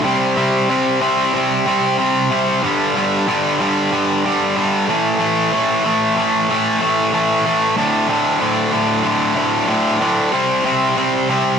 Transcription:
0.05 0.35 C3 loud
0.05 0.37 G3 loud
0.05 0.36 C4 loud
0.37 0.68 C3 medium
0.37 0.69 G3 medium
0.37 0.69 C4 loud
0.69 1.00 C3 medium
0.69 1.00 G3 medium
0.69 1.00 C4 medium
1.01 1.32 C3 medium
1.01 1.33 G3 medium
1.01 1.33 C4 loud
1.33 1.65 C3 loud
1.33 1.65 G3 loud
1.33 1.66 C4 loud
1.66 1.97 C3 medium
1.66 1.97 G3 loud
1.66 1.98 C4 medium
1.98 2.29 C3 medium
1.98 2.29 G3 loud
1.98 2.30 C4 loud
2.30 2.61 C3 medium
2.30 2.61 G3 loud
2.30 2.61 C4 loud
2.63 2.94 G2 loud
2.63 2.95 D3 loud
2.63 2.95 G3 loud
2.96 3.26 G2 medium
2.96 3.27 D3 medium
2.96 3.27 G3 medium
3.27 3.58 G2 medium
3.27 3.59 D3 medium
3.27 3.59 G3 loud
3.59 3.90 G2 medium
3.59 3.91 D3 medium
3.59 3.91 G3 medium
3.91 4.24 G2 loud
3.91 4.24 D3 loud
3.91 4.24 G3 loud
4.25 4.55 G2 medium
4.25 4.55 D3 medium
4.25 4.55 G3 loud
4.56 4.86 G2 medium
4.56 4.86 D3 medium
4.56 4.86 G3 loud
4.88 5.18 A2 loud
4.88 5.19 E3 loud
4.88 5.20 A3 loud
5.19 5.51 A2 medium
5.19 5.51 E3 medium
5.19 5.53 A3 loud
5.52 5.83 A2 medium
5.52 5.84 E3 medium
5.52 5.85 A3 medium
5.84 6.15 A2 medium
5.84 6.16 E3 medium
5.84 6.17 A3 medium
6.16 6.48 A2 medium
6.16 6.49 E3 medium
6.16 6.49 A3 medium
6.49 6.80 A2 loud
6.49 6.80 E3 medium
6.49 6.81 A3 loud
6.81 7.12 A2 medium
6.81 7.12 E3 medium
6.81 7.13 A3 loud
7.13 7.44 A2 medium
7.13 7.45 E3 medium
7.13 7.45 A3 medium
7.45 7.75 A2 medium
7.45 7.75 E3 loud
7.45 7.75 A3 loud
7.77 8.07 D2 medium
7.77 8.08 A2 loud
7.77 8.09 D3 loud
8.09 8.38 D2 medium
8.09 8.39 A2 medium
8.09 8.39 D3 medium
8.39 8.70 D2 medium
8.39 8.71 A2 medium
8.39 8.71 D3 medium
8.72 9.02 D2 medium
8.72 9.03 A2 medium
8.72 9.03 D3 medium
9.04 9.34 D2 loud
9.04 9.34 A2 loud
9.04 9.34 D3 loud
9.35 9.66 D2 medium
9.35 9.67 A2 loud
9.35 9.67 D3 medium
9.68 9.99 D2 medium
9.68 9.99 A2 loud
9.68 9.99 D3 medium
10.00 10.31 D2 medium
10.00 10.31 A2 medium
10.00 10.31 D3 loud
10.33 10.63 C3 loud
10.33 10.65 G3 loud
10.33 10.64 C4 loud
10.64 10.95 C3 medium
10.64 10.96 G3 medium
10.64 10.96 C4 loud
10.96 11.28 C3 medium
10.96 11.28 G3 medium
10.96 11.29 C4 medium
11.29 11.58 C3 medium
11.29 11.58 G3 medium
11.29 11.58 C4 medium

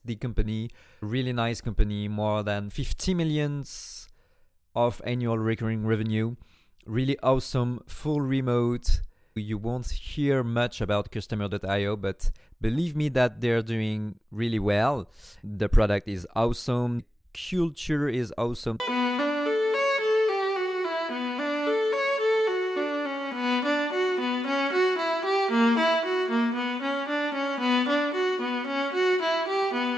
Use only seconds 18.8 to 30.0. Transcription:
18.90 19.16 B3 medium
19.18 19.45 D4 medium
19.46 19.72 A4 medium
19.74 20.00 C#5 medium
20.00 20.27 A4 medium
20.28 20.56 G4 medium
20.56 20.83 F#4 medium
20.84 21.11 E4 medium
21.11 21.38 B3 medium
21.38 21.66 D4 medium
21.66 21.93 A4 medium
21.93 22.20 C#5 medium
22.20 22.47 A4 medium
22.47 22.76 F#4 soft
22.76 23.05 D4 soft
23.05 23.34 C#4 medium
23.34 23.62 B3 medium
23.64 23.91 D4 medium
23.92 24.19 F#4 medium
24.20 24.46 B3 medium
24.46 24.72 C#4 medium
24.72 24.98 F#4 medium
24.98 25.24 E4 medium
25.25 25.51 G4 medium
25.51 25.77 A#3 medium
25.78 26.03 E4 medium
26.05 26.30 F#4 medium
26.30 26.55 A#3 medium
26.54 26.80 B3 medium
26.82 27.07 C#4 medium
27.08 27.33 D4 medium
27.34 27.60 C#4 medium
27.60 27.86 B3 medium
27.88 28.13 D4 medium
28.14 28.39 F#4 medium
28.40 28.66 B3 medium
28.67 28.92 C#4 medium
28.93 29.19 F#4 medium
29.22 29.46 E4 medium
29.47 29.72 G4 medium
29.73 29.97 B3 medium

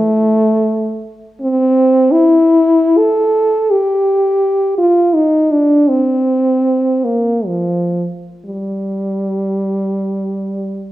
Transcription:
0.00 1.03 A3 medium
1.41 2.13 C4 medium
2.12 2.99 E4 medium
2.97 3.72 A4 medium
3.70 4.77 G4 medium
4.78 5.16 F4 medium
5.15 5.53 D#4 medium
5.51 5.90 D4 medium
5.88 7.06 C4 medium
7.04 7.48 A#3 medium
7.46 8.08 F3 soft
8.46 10.91 G3 medium

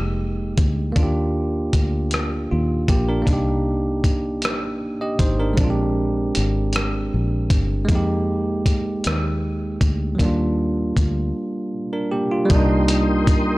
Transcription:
0.00 0.55 F1 medium
0.00 0.90 G#3 medium
0.00 0.91 A#3 medium
0.00 0.94 D#4 medium
0.00 0.99 G4 medium
0.58 0.93 D2 medium
0.58 kick loud
0.58 closed hi-hat medium
0.92 2.45 A#3 medium
0.92 2.47 D4 medium
0.92 kick medium
0.92 closed hi-hat medium
0.97 1.70 D#2 medium
0.97 2.48 F4 medium
1.03 2.50 G4 medium
1.73 2.47 D2 medium
1.73 kick medium
1.73 closed hi-hat medium
2.11 cross-stick medium
2.11 closed hi-hat medium
2.51 2.86 D#2 medium
2.51 2.87 F4 soft
2.88 3.23 A#1 medium
2.88 3.07 A#3 soft
2.88 3.07 G4 medium
2.88 kick medium
2.88 closed hi-hat medium
3.09 3.25 D4 soft
3.09 3.45 A#4 medium
3.22 5.51 A#3 medium
3.22 4.39 D4 medium
3.27 4.45 C2 medium
3.27 4.41 D#4 medium
3.27 kick medium
3.27 closed hi-hat medium
3.33 4.43 G4 medium
4.04 kick medium
4.04 closed hi-hat medium
4.42 5.16 A#1 medium
4.42 cross-stick medium
4.42 closed hi-hat medium
5.01 5.19 G4 soft
5.01 5.19 D#5 medium
5.19 5.54 G#1 medium
5.19 5.38 D#4 medium
5.19 5.38 C5 medium
5.19 kick medium
5.19 closed hi-hat medium
5.39 5.59 D4 soft
5.39 5.76 A#4 medium
5.53 7.82 G#3 medium
5.53 7.84 C4 medium
5.53 closed hi-hat medium
5.57 6.31 A#1 loud
5.57 7.86 D4 medium
5.57 kick medium
5.64 5.67 F4 medium
5.70 7.91 G4 medium
6.35 7.09 G#1 medium
6.35 closed hi-hat medium
6.73 cross-stick medium
6.73 closed hi-hat medium
7.14 7.47 A#1 medium
7.50 7.85 G1 medium
7.50 kick medium
7.50 closed hi-hat medium
7.85 10.14 G#3 medium
7.85 10.15 A#3 medium
7.85 kick medium
7.85 closed hi-hat medium
7.90 9.00 F2 medium
7.90 10.17 D#4 medium
7.95 10.19 G4 medium
8.66 kick medium
8.66 closed hi-hat medium
9.04 9.78 D#2 medium
9.04 cross-stick medium
9.04 closed hi-hat medium
9.81 10.16 D2 medium
9.81 kick medium
9.81 closed hi-hat medium
10.15 10.24 F#3 medium
10.15 11.70 A#3 medium
10.19 10.93 D#2 loud
10.19 12.44 G3 medium
10.19 11.71 D4 medium
10.19 kick medium
10.19 closed hi-hat medium
10.25 11.73 F4 medium
10.97 11.32 D2 medium
10.97 kick medium
10.97 closed hi-hat medium
11.93 12.11 D4 soft
11.93 12.11 A#4 medium
12.11 12.30 A#3 soft
12.11 12.30 G4 medium
12.31 12.68 F4 medium
12.45 13.57 G3 medium
12.45 13.57 A#3 medium
12.50 13.57 C2 loud
12.50 13.57 D4 medium
12.50 13.57 A#4 medium
12.50 13.57 G5 medium
12.50 13.57 C6 medium
12.50 13.57 D#6 medium
12.50 kick loud
12.50 closed hi-hat medium
12.56 13.57 D#4 medium
12.88 closed hi-hat medium
13.27 kick medium
13.27 closed hi-hat medium

